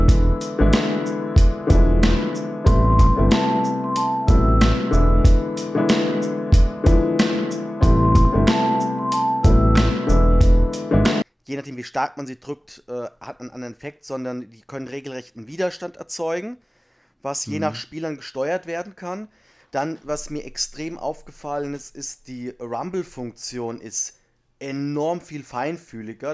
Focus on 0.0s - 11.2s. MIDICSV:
0, 0, Header, 1, 5, 480
1, 0, Start_track
1, 0, Key_signature, 0, "minor"
1, 0, Tempo, 645161
1, 63, Time_signature, 4, 2, 24, 8
1, 8348, End_track
2, 0, Start_track
2, 0, Title_t, "Vibraphone"
2, 0, Program_c, 0, 11
2, 1979, Note_on_c, 0, 84, 119
2, 2432, Note_off_c, 0, 84, 0
2, 2453, Note_on_c, 0, 81, 90
2, 2819, Note_off_c, 0, 81, 0
2, 2857, Note_on_c, 0, 84, 89
2, 2939, Note_off_c, 0, 84, 0
2, 2955, Note_on_c, 0, 81, 91
2, 3166, Note_off_c, 0, 81, 0
2, 3180, Note_on_c, 0, 88, 75
2, 3872, Note_off_c, 0, 88, 0
2, 5813, Note_on_c, 0, 84, 109
2, 6269, Note_off_c, 0, 84, 0
2, 6315, Note_on_c, 0, 81, 89
2, 6671, Note_off_c, 0, 81, 0
2, 6684, Note_on_c, 0, 84, 97
2, 6772, Note_off_c, 0, 84, 0
2, 6797, Note_on_c, 0, 81, 94
2, 7007, Note_off_c, 0, 81, 0
2, 7017, Note_on_c, 0, 88, 81
2, 7711, Note_off_c, 0, 88, 0
2, 8348, End_track
3, 0, Start_track
3, 0, Title_t, "Grand piano"
3, 0, Program_c, 1, 0
3, 0, Control_c, 1, 64, 127
3, 0, Note_on_c, 1, 50, 84
3, 0, Note_on_c, 1, 52, 83
3, 0, Note_on_c, 1, 56, 68
3, 0, Note_on_c, 1, 59, 79
3, 0, Note_on_c, 1, 64, 94
3, 297, Note_off_c, 1, 50, 0
3, 300, Note_off_c, 1, 52, 0
3, 303, Note_off_c, 1, 56, 0
3, 305, Note_off_c, 1, 59, 0
3, 308, Note_off_c, 1, 64, 0
3, 436, Note_on_c, 1, 50, 93
3, 440, Note_on_c, 1, 52, 94
3, 446, Note_on_c, 1, 56, 85
3, 452, Note_on_c, 1, 59, 81
3, 457, Note_on_c, 1, 64, 107
3, 1050, Note_off_c, 1, 50, 0
3, 1053, Note_off_c, 1, 52, 0
3, 1056, Note_off_c, 1, 56, 0
3, 1058, Note_off_c, 1, 59, 0
3, 1061, Note_off_c, 1, 64, 0
3, 1242, Note_on_c, 1, 50, 88
3, 1247, Note_on_c, 1, 52, 85
3, 1252, Note_on_c, 1, 53, 73
3, 1258, Note_on_c, 1, 59, 81
3, 1264, Note_on_c, 1, 64, 103
3, 1301, Note_on_c, 1, 56, 80
3, 1316, Note_off_c, 1, 53, 0
3, 1802, Note_off_c, 1, 50, 0
3, 1804, Note_off_c, 1, 52, 0
3, 1810, Note_off_c, 1, 59, 0
3, 1813, Note_off_c, 1, 64, 0
3, 1831, Note_off_c, 1, 56, 0
3, 1967, Note_on_c, 1, 48, 83
3, 1972, Note_on_c, 1, 55, 70
3, 1978, Note_on_c, 1, 57, 77
3, 1984, Note_on_c, 1, 59, 73
3, 1990, Note_on_c, 1, 64, 85
3, 1993, Control_c, 1, 64, 0
3, 2133, Control_c, 1, 64, 127
3, 2250, Note_off_c, 1, 48, 0
3, 2252, Note_off_c, 1, 55, 0
3, 2255, Note_off_c, 1, 57, 0
3, 2258, Note_off_c, 1, 59, 0
3, 2261, Note_off_c, 1, 64, 0
3, 2354, Note_on_c, 1, 48, 80
3, 2359, Note_on_c, 1, 55, 72
3, 2364, Note_on_c, 1, 57, 81
3, 2370, Note_on_c, 1, 59, 70
3, 2376, Note_on_c, 1, 64, 87
3, 2969, Note_off_c, 1, 48, 0
3, 2972, Note_off_c, 1, 55, 0
3, 2974, Note_off_c, 1, 57, 0
3, 2978, Note_off_c, 1, 59, 0
3, 2980, Note_off_c, 1, 64, 0
3, 3179, Note_on_c, 1, 47, 67
3, 3185, Note_on_c, 1, 55, 69
3, 3190, Note_on_c, 1, 57, 72
3, 3195, Note_on_c, 1, 59, 72
3, 3201, Note_on_c, 1, 64, 86
3, 3228, Note_on_c, 1, 48, 73
3, 3239, Note_off_c, 1, 47, 0
3, 3651, Note_on_c, 1, 50, 85
3, 3656, Note_off_c, 1, 59, 0
3, 3657, Note_on_c, 1, 52, 80
3, 3662, Note_off_c, 1, 64, 0
3, 3662, Note_on_c, 1, 56, 68
3, 3664, Note_off_c, 1, 55, 0
3, 3667, Note_off_c, 1, 57, 0
3, 3667, Note_on_c, 1, 59, 78
3, 3673, Control_c, 1, 64, 0
3, 3673, Note_on_c, 1, 64, 97
3, 3686, Note_off_c, 1, 48, 0
3, 3819, Control_c, 1, 64, 127
3, 4137, Note_off_c, 1, 50, 0
3, 4140, Note_off_c, 1, 52, 0
3, 4143, Note_off_c, 1, 56, 0
3, 4145, Note_off_c, 1, 59, 0
3, 4148, Note_off_c, 1, 64, 0
3, 4277, Note_on_c, 1, 50, 94
3, 4283, Note_on_c, 1, 52, 88
3, 4289, Note_on_c, 1, 56, 83
3, 4293, Note_on_c, 1, 59, 83
3, 4299, Note_on_c, 1, 64, 104
3, 4891, Note_off_c, 1, 50, 0
3, 4894, Note_off_c, 1, 52, 0
3, 4897, Note_off_c, 1, 56, 0
3, 4899, Note_off_c, 1, 59, 0
3, 4902, Note_off_c, 1, 64, 0
3, 5086, Note_on_c, 1, 50, 88
3, 5091, Note_on_c, 1, 52, 86
3, 5097, Note_on_c, 1, 53, 72
3, 5102, Note_on_c, 1, 59, 79
3, 5108, Note_on_c, 1, 64, 105
3, 5145, Note_on_c, 1, 56, 80
3, 5158, Note_off_c, 1, 53, 0
3, 5644, Note_off_c, 1, 50, 0
3, 5647, Note_off_c, 1, 52, 0
3, 5652, Note_off_c, 1, 59, 0
3, 5655, Note_off_c, 1, 64, 0
3, 5674, Note_off_c, 1, 56, 0
3, 5808, Note_on_c, 1, 48, 83
3, 5815, Note_on_c, 1, 55, 67
3, 5819, Note_on_c, 1, 57, 76
3, 5825, Note_on_c, 1, 59, 73
3, 5830, Note_on_c, 1, 64, 85
3, 5833, Control_c, 1, 64, 0
3, 5959, Control_c, 1, 64, 127
3, 6090, Note_off_c, 1, 48, 0
3, 6094, Note_off_c, 1, 55, 0
3, 6096, Note_off_c, 1, 57, 0
3, 6099, Note_off_c, 1, 59, 0
3, 6102, Note_off_c, 1, 64, 0
3, 6193, Note_on_c, 1, 48, 83
3, 6199, Note_on_c, 1, 55, 73
3, 6204, Note_on_c, 1, 57, 80
3, 6210, Note_on_c, 1, 59, 68
3, 6216, Note_on_c, 1, 64, 85
3, 6809, Note_off_c, 1, 48, 0
3, 6812, Note_off_c, 1, 55, 0
3, 6815, Note_off_c, 1, 57, 0
3, 6817, Note_off_c, 1, 59, 0
3, 6820, Note_off_c, 1, 64, 0
3, 7018, Note_on_c, 1, 47, 65
3, 7025, Note_on_c, 1, 55, 66
3, 7030, Note_on_c, 1, 57, 71
3, 7035, Note_on_c, 1, 59, 70
3, 7041, Note_on_c, 1, 64, 88
3, 7067, Note_on_c, 1, 48, 72
3, 7079, Note_off_c, 1, 47, 0
3, 7491, Note_on_c, 1, 50, 82
3, 7495, Note_off_c, 1, 59, 0
3, 7496, Note_on_c, 1, 52, 80
3, 7501, Note_off_c, 1, 64, 0
3, 7501, Note_on_c, 1, 56, 70
3, 7504, Note_off_c, 1, 55, 0
3, 7507, Note_off_c, 1, 57, 0
3, 7507, Note_on_c, 1, 59, 77
3, 7513, Control_c, 1, 64, 0
3, 7513, Note_on_c, 1, 64, 94
3, 7525, Note_off_c, 1, 48, 0
3, 7646, Control_c, 1, 64, 127
3, 7977, Note_off_c, 1, 50, 0
3, 7980, Note_off_c, 1, 52, 0
3, 7982, Note_off_c, 1, 56, 0
3, 7985, Note_off_c, 1, 59, 0
3, 7988, Note_off_c, 1, 64, 0
3, 8116, Note_on_c, 1, 50, 96
3, 8121, Note_on_c, 1, 52, 89
3, 8128, Note_on_c, 1, 56, 85
3, 8133, Note_on_c, 1, 59, 81
3, 8138, Note_on_c, 1, 64, 105
3, 8348, Note_off_c, 1, 50, 0
3, 8348, Note_off_c, 1, 52, 0
3, 8348, Note_off_c, 1, 56, 0
3, 8348, Note_off_c, 1, 59, 0
3, 8348, Note_off_c, 1, 64, 0
3, 8348, End_track
4, 0, Start_track
4, 0, Title_t, "Analog synth bass"
4, 0, Program_c, 2, 38
4, 0, Note_on_c, 2, 28, 104
4, 233, Note_off_c, 2, 28, 0
4, 451, Note_on_c, 2, 32, 94
4, 531, Note_off_c, 2, 32, 0
4, 1270, Note_on_c, 2, 28, 97
4, 1593, Note_off_c, 2, 28, 0
4, 1985, Note_on_c, 2, 33, 115
4, 2310, Note_off_c, 2, 33, 0
4, 2374, Note_on_c, 2, 31, 86
4, 2452, Note_off_c, 2, 31, 0
4, 3190, Note_on_c, 2, 33, 91
4, 3513, Note_off_c, 2, 33, 0
4, 3667, Note_on_c, 2, 28, 103
4, 3869, Note_off_c, 2, 28, 0
4, 5825, Note_on_c, 2, 33, 114
4, 6150, Note_off_c, 2, 33, 0
4, 6214, Note_on_c, 2, 31, 90
4, 6292, Note_off_c, 2, 31, 0
4, 7030, Note_on_c, 2, 33, 94
4, 7353, Note_off_c, 2, 33, 0
4, 7508, Note_on_c, 2, 28, 102
4, 7913, Note_off_c, 2, 28, 0
4, 8132, Note_on_c, 2, 32, 99
4, 8211, Note_off_c, 2, 32, 0
4, 8348, End_track
5, 0, Start_track
5, 0, Title_t, "Drums"
5, 63, Note_on_c, 9, 36, 105
5, 66, Note_on_c, 9, 42, 89
5, 137, Note_off_c, 9, 36, 0
5, 140, Note_off_c, 9, 42, 0
5, 306, Note_on_c, 9, 42, 59
5, 306, Note_on_c, 9, 82, 61
5, 381, Note_off_c, 9, 42, 0
5, 381, Note_off_c, 9, 82, 0
5, 541, Note_on_c, 9, 42, 74
5, 547, Note_on_c, 9, 37, 97
5, 547, Note_on_c, 9, 38, 124
5, 616, Note_off_c, 9, 42, 0
5, 621, Note_off_c, 9, 38, 0
5, 622, Note_off_c, 9, 37, 0
5, 789, Note_on_c, 9, 82, 48
5, 864, Note_off_c, 9, 82, 0
5, 1014, Note_on_c, 9, 36, 97
5, 1025, Note_on_c, 9, 42, 89
5, 1089, Note_off_c, 9, 36, 0
5, 1099, Note_off_c, 9, 42, 0
5, 1265, Note_on_c, 9, 42, 54
5, 1265, Note_on_c, 9, 82, 54
5, 1267, Note_on_c, 9, 36, 99
5, 1339, Note_off_c, 9, 42, 0
5, 1339, Note_off_c, 9, 82, 0
5, 1341, Note_off_c, 9, 36, 0
5, 1510, Note_on_c, 9, 42, 72
5, 1512, Note_on_c, 9, 38, 114
5, 1513, Note_on_c, 9, 37, 95
5, 1584, Note_off_c, 9, 42, 0
5, 1587, Note_off_c, 9, 37, 0
5, 1587, Note_off_c, 9, 38, 0
5, 1748, Note_on_c, 9, 82, 66
5, 1823, Note_off_c, 9, 82, 0
5, 1983, Note_on_c, 9, 36, 109
5, 1985, Note_on_c, 9, 42, 87
5, 2057, Note_off_c, 9, 36, 0
5, 2060, Note_off_c, 9, 42, 0
5, 2224, Note_on_c, 9, 36, 94
5, 2227, Note_on_c, 9, 42, 58
5, 2227, Note_on_c, 9, 82, 58
5, 2298, Note_off_c, 9, 36, 0
5, 2301, Note_off_c, 9, 42, 0
5, 2301, Note_off_c, 9, 82, 0
5, 2462, Note_on_c, 9, 42, 73
5, 2468, Note_on_c, 9, 37, 98
5, 2468, Note_on_c, 9, 38, 125
5, 2537, Note_off_c, 9, 42, 0
5, 2542, Note_off_c, 9, 38, 0
5, 2543, Note_off_c, 9, 37, 0
5, 2711, Note_on_c, 9, 82, 48
5, 2785, Note_off_c, 9, 82, 0
5, 2945, Note_on_c, 9, 42, 86
5, 3020, Note_off_c, 9, 42, 0
5, 3187, Note_on_c, 9, 42, 53
5, 3187, Note_on_c, 9, 82, 53
5, 3188, Note_on_c, 9, 36, 96
5, 3261, Note_off_c, 9, 42, 0
5, 3261, Note_off_c, 9, 82, 0
5, 3262, Note_off_c, 9, 36, 0
5, 3431, Note_on_c, 9, 42, 71
5, 3433, Note_on_c, 9, 38, 116
5, 3434, Note_on_c, 9, 37, 94
5, 3505, Note_off_c, 9, 42, 0
5, 3508, Note_off_c, 9, 37, 0
5, 3508, Note_off_c, 9, 38, 0
5, 3667, Note_on_c, 9, 82, 64
5, 3742, Note_off_c, 9, 82, 0
5, 3903, Note_on_c, 9, 36, 104
5, 3906, Note_on_c, 9, 42, 86
5, 3977, Note_off_c, 9, 36, 0
5, 3981, Note_off_c, 9, 42, 0
5, 4147, Note_on_c, 9, 42, 60
5, 4147, Note_on_c, 9, 82, 61
5, 4221, Note_off_c, 9, 42, 0
5, 4221, Note_off_c, 9, 82, 0
5, 4382, Note_on_c, 9, 42, 73
5, 4388, Note_on_c, 9, 37, 101
5, 4388, Note_on_c, 9, 38, 127
5, 4457, Note_off_c, 9, 42, 0
5, 4462, Note_off_c, 9, 38, 0
5, 4463, Note_off_c, 9, 37, 0
5, 4629, Note_on_c, 9, 82, 50
5, 4703, Note_off_c, 9, 82, 0
5, 4854, Note_on_c, 9, 36, 93
5, 4864, Note_on_c, 9, 42, 88
5, 4929, Note_off_c, 9, 36, 0
5, 4939, Note_off_c, 9, 42, 0
5, 5106, Note_on_c, 9, 42, 52
5, 5106, Note_on_c, 9, 82, 54
5, 5107, Note_on_c, 9, 36, 100
5, 5181, Note_off_c, 9, 42, 0
5, 5181, Note_off_c, 9, 82, 0
5, 5182, Note_off_c, 9, 36, 0
5, 5351, Note_on_c, 9, 42, 71
5, 5354, Note_on_c, 9, 37, 95
5, 5354, Note_on_c, 9, 38, 116
5, 5425, Note_off_c, 9, 42, 0
5, 5428, Note_off_c, 9, 37, 0
5, 5428, Note_off_c, 9, 38, 0
5, 5588, Note_on_c, 9, 82, 64
5, 5663, Note_off_c, 9, 82, 0
5, 5823, Note_on_c, 9, 36, 107
5, 5827, Note_on_c, 9, 42, 86
5, 5898, Note_off_c, 9, 36, 0
5, 5901, Note_off_c, 9, 42, 0
5, 6064, Note_on_c, 9, 36, 96
5, 6067, Note_on_c, 9, 42, 59
5, 6067, Note_on_c, 9, 82, 59
5, 6138, Note_off_c, 9, 36, 0
5, 6141, Note_off_c, 9, 42, 0
5, 6141, Note_off_c, 9, 82, 0
5, 6303, Note_on_c, 9, 26, 82
5, 6303, Note_on_c, 9, 42, 75
5, 6308, Note_on_c, 9, 38, 120
5, 6309, Note_on_c, 9, 37, 100
5, 6377, Note_off_c, 9, 26, 0
5, 6377, Note_off_c, 9, 42, 0
5, 6383, Note_off_c, 9, 37, 0
5, 6383, Note_off_c, 9, 38, 0
5, 6550, Note_on_c, 9, 82, 51
5, 6624, Note_off_c, 9, 82, 0
5, 6785, Note_on_c, 9, 42, 89
5, 6860, Note_off_c, 9, 42, 0
5, 7027, Note_on_c, 9, 36, 99
5, 7027, Note_on_c, 9, 42, 54
5, 7027, Note_on_c, 9, 82, 53
5, 7101, Note_off_c, 9, 42, 0
5, 7101, Note_off_c, 9, 82, 0
5, 7102, Note_off_c, 9, 36, 0
5, 7257, Note_on_c, 9, 26, 75
5, 7270, Note_on_c, 9, 42, 72
5, 7272, Note_on_c, 9, 38, 113
5, 7273, Note_on_c, 9, 37, 92
5, 7331, Note_off_c, 9, 26, 0
5, 7344, Note_off_c, 9, 42, 0
5, 7347, Note_off_c, 9, 37, 0
5, 7347, Note_off_c, 9, 38, 0
5, 7508, Note_on_c, 9, 82, 63
5, 7582, Note_off_c, 9, 82, 0
5, 7742, Note_on_c, 9, 36, 112
5, 7745, Note_on_c, 9, 42, 86
5, 7817, Note_off_c, 9, 36, 0
5, 7820, Note_off_c, 9, 42, 0
5, 7987, Note_on_c, 9, 42, 56
5, 7987, Note_on_c, 9, 82, 60
5, 8061, Note_off_c, 9, 42, 0
5, 8061, Note_off_c, 9, 82, 0
5, 8222, Note_on_c, 9, 42, 73
5, 8224, Note_on_c, 9, 26, 80
5, 8228, Note_on_c, 9, 37, 100
5, 8228, Note_on_c, 9, 38, 124
5, 8296, Note_off_c, 9, 42, 0
5, 8298, Note_off_c, 9, 26, 0
5, 8302, Note_off_c, 9, 37, 0
5, 8302, Note_off_c, 9, 38, 0
5, 8348, End_track
0, 0, End_of_file